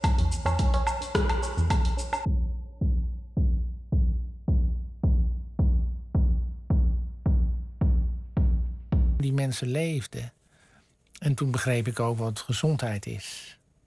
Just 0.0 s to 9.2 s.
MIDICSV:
0, 0, Header, 1, 3, 480
1, 0, Start_track
1, 0, Tempo, 555556
1, 31, Time_signature, 4, 2, 24, 8
1, 7949, End_track
2, 0, Start_track
2, 0, Title_t, "Tabla"
2, 157, Note_on_c, 9, 64, 70
2, 163, Note_on_c, 9, 60, 31
2, 244, Note_off_c, 9, 64, 0
2, 249, Note_off_c, 9, 60, 0
2, 392, Note_on_c, 9, 64, 78
2, 395, Note_on_c, 9, 60, 61
2, 478, Note_off_c, 9, 64, 0
2, 481, Note_off_c, 9, 60, 0
2, 639, Note_on_c, 9, 60, 66
2, 726, Note_off_c, 9, 60, 0
2, 872, Note_on_c, 9, 63, 51
2, 958, Note_off_c, 9, 63, 0
2, 997, Note_on_c, 9, 60, 37
2, 1083, Note_off_c, 9, 60, 0
2, 1231, Note_on_c, 9, 60, 38
2, 1318, Note_off_c, 9, 60, 0
2, 1360, Note_on_c, 9, 64, 74
2, 1446, Note_off_c, 9, 64, 0
2, 1704, Note_on_c, 9, 63, 52
2, 1790, Note_off_c, 9, 63, 0
2, 1837, Note_on_c, 9, 63, 49
2, 1923, Note_off_c, 9, 63, 0
2, 7949, End_track
3, 0, Start_track
3, 0, Title_t, "Drums"
3, 33, Note_on_c, 9, 36, 95
3, 34, Note_on_c, 9, 46, 71
3, 34, Note_on_c, 9, 77, 83
3, 39, Note_on_c, 9, 82, 31
3, 119, Note_off_c, 9, 36, 0
3, 120, Note_off_c, 9, 46, 0
3, 120, Note_off_c, 9, 77, 0
3, 125, Note_off_c, 9, 82, 0
3, 160, Note_on_c, 9, 46, 43
3, 247, Note_off_c, 9, 46, 0
3, 275, Note_on_c, 9, 82, 80
3, 362, Note_off_c, 9, 82, 0
3, 399, Note_on_c, 9, 46, 31
3, 399, Note_on_c, 9, 77, 75
3, 404, Note_on_c, 9, 82, 43
3, 485, Note_off_c, 9, 46, 0
3, 485, Note_off_c, 9, 77, 0
3, 490, Note_off_c, 9, 82, 0
3, 510, Note_on_c, 9, 46, 71
3, 512, Note_on_c, 9, 36, 97
3, 515, Note_on_c, 9, 82, 33
3, 597, Note_off_c, 9, 46, 0
3, 599, Note_off_c, 9, 36, 0
3, 601, Note_off_c, 9, 82, 0
3, 637, Note_on_c, 9, 46, 44
3, 724, Note_off_c, 9, 46, 0
3, 749, Note_on_c, 9, 77, 79
3, 754, Note_on_c, 9, 82, 81
3, 835, Note_off_c, 9, 77, 0
3, 840, Note_off_c, 9, 82, 0
3, 880, Note_on_c, 9, 46, 33
3, 884, Note_on_c, 9, 82, 44
3, 966, Note_off_c, 9, 46, 0
3, 971, Note_off_c, 9, 82, 0
3, 991, Note_on_c, 9, 36, 101
3, 993, Note_on_c, 9, 37, 83
3, 993, Note_on_c, 9, 46, 73
3, 998, Note_on_c, 9, 82, 35
3, 1078, Note_off_c, 9, 36, 0
3, 1079, Note_off_c, 9, 37, 0
3, 1079, Note_off_c, 9, 46, 0
3, 1084, Note_off_c, 9, 82, 0
3, 1118, Note_on_c, 9, 46, 49
3, 1118, Note_on_c, 9, 77, 83
3, 1205, Note_off_c, 9, 46, 0
3, 1205, Note_off_c, 9, 77, 0
3, 1235, Note_on_c, 9, 82, 75
3, 1322, Note_off_c, 9, 82, 0
3, 1362, Note_on_c, 9, 82, 43
3, 1448, Note_off_c, 9, 82, 0
3, 1471, Note_on_c, 9, 36, 97
3, 1472, Note_on_c, 9, 46, 74
3, 1472, Note_on_c, 9, 77, 89
3, 1476, Note_on_c, 9, 82, 33
3, 1557, Note_off_c, 9, 36, 0
3, 1558, Note_off_c, 9, 46, 0
3, 1558, Note_off_c, 9, 77, 0
3, 1563, Note_off_c, 9, 82, 0
3, 1598, Note_on_c, 9, 46, 47
3, 1685, Note_off_c, 9, 46, 0
3, 1716, Note_on_c, 9, 82, 79
3, 1802, Note_off_c, 9, 82, 0
3, 1839, Note_on_c, 9, 77, 75
3, 1843, Note_on_c, 9, 82, 41
3, 1925, Note_off_c, 9, 77, 0
3, 1930, Note_off_c, 9, 82, 0
3, 1951, Note_on_c, 9, 36, 86
3, 2037, Note_off_c, 9, 36, 0
3, 2198, Note_on_c, 9, 82, 64
3, 2285, Note_off_c, 9, 82, 0
3, 2327, Note_on_c, 9, 82, 38
3, 2413, Note_off_c, 9, 82, 0
3, 2430, Note_on_c, 9, 36, 88
3, 2441, Note_on_c, 9, 82, 28
3, 2517, Note_off_c, 9, 36, 0
3, 2527, Note_off_c, 9, 82, 0
3, 2679, Note_on_c, 9, 82, 66
3, 2765, Note_off_c, 9, 82, 0
3, 2805, Note_on_c, 9, 82, 38
3, 2892, Note_off_c, 9, 82, 0
3, 2911, Note_on_c, 9, 36, 95
3, 2918, Note_on_c, 9, 82, 32
3, 2997, Note_off_c, 9, 36, 0
3, 3005, Note_off_c, 9, 82, 0
3, 3157, Note_on_c, 9, 82, 71
3, 3244, Note_off_c, 9, 82, 0
3, 3284, Note_on_c, 9, 82, 38
3, 3370, Note_off_c, 9, 82, 0
3, 3390, Note_on_c, 9, 36, 85
3, 3398, Note_on_c, 9, 82, 30
3, 3477, Note_off_c, 9, 36, 0
3, 3484, Note_off_c, 9, 82, 0
3, 3638, Note_on_c, 9, 82, 71
3, 3724, Note_off_c, 9, 82, 0
3, 3765, Note_on_c, 9, 82, 39
3, 3851, Note_off_c, 9, 82, 0
3, 3870, Note_on_c, 9, 36, 89
3, 3957, Note_off_c, 9, 36, 0
3, 4117, Note_on_c, 9, 82, 71
3, 4203, Note_off_c, 9, 82, 0
3, 4245, Note_on_c, 9, 82, 39
3, 4332, Note_off_c, 9, 82, 0
3, 4350, Note_on_c, 9, 36, 97
3, 4437, Note_off_c, 9, 36, 0
3, 4595, Note_on_c, 9, 82, 68
3, 4682, Note_off_c, 9, 82, 0
3, 4720, Note_on_c, 9, 82, 42
3, 4807, Note_off_c, 9, 82, 0
3, 4830, Note_on_c, 9, 36, 97
3, 4916, Note_off_c, 9, 36, 0
3, 5073, Note_on_c, 9, 82, 70
3, 5159, Note_off_c, 9, 82, 0
3, 5200, Note_on_c, 9, 82, 41
3, 5287, Note_off_c, 9, 82, 0
3, 5310, Note_on_c, 9, 36, 93
3, 5397, Note_off_c, 9, 36, 0
3, 5554, Note_on_c, 9, 82, 76
3, 5640, Note_off_c, 9, 82, 0
3, 5680, Note_on_c, 9, 82, 42
3, 5767, Note_off_c, 9, 82, 0
3, 5791, Note_on_c, 9, 36, 96
3, 5877, Note_off_c, 9, 36, 0
3, 6035, Note_on_c, 9, 82, 74
3, 6121, Note_off_c, 9, 82, 0
3, 6164, Note_on_c, 9, 82, 39
3, 6250, Note_off_c, 9, 82, 0
3, 6271, Note_on_c, 9, 36, 92
3, 6277, Note_on_c, 9, 82, 32
3, 6357, Note_off_c, 9, 36, 0
3, 6364, Note_off_c, 9, 82, 0
3, 6518, Note_on_c, 9, 82, 72
3, 6604, Note_off_c, 9, 82, 0
3, 6644, Note_on_c, 9, 82, 42
3, 6730, Note_off_c, 9, 82, 0
3, 6750, Note_on_c, 9, 36, 95
3, 6756, Note_on_c, 9, 82, 35
3, 6837, Note_off_c, 9, 36, 0
3, 6842, Note_off_c, 9, 82, 0
3, 6996, Note_on_c, 9, 82, 73
3, 7082, Note_off_c, 9, 82, 0
3, 7123, Note_on_c, 9, 82, 42
3, 7209, Note_off_c, 9, 82, 0
3, 7230, Note_on_c, 9, 36, 91
3, 7235, Note_on_c, 9, 82, 33
3, 7316, Note_off_c, 9, 36, 0
3, 7322, Note_off_c, 9, 82, 0
3, 7473, Note_on_c, 9, 82, 75
3, 7559, Note_off_c, 9, 82, 0
3, 7602, Note_on_c, 9, 82, 42
3, 7688, Note_off_c, 9, 82, 0
3, 7710, Note_on_c, 9, 36, 95
3, 7714, Note_on_c, 9, 82, 32
3, 7796, Note_off_c, 9, 36, 0
3, 7801, Note_off_c, 9, 82, 0
3, 7949, End_track
0, 0, End_of_file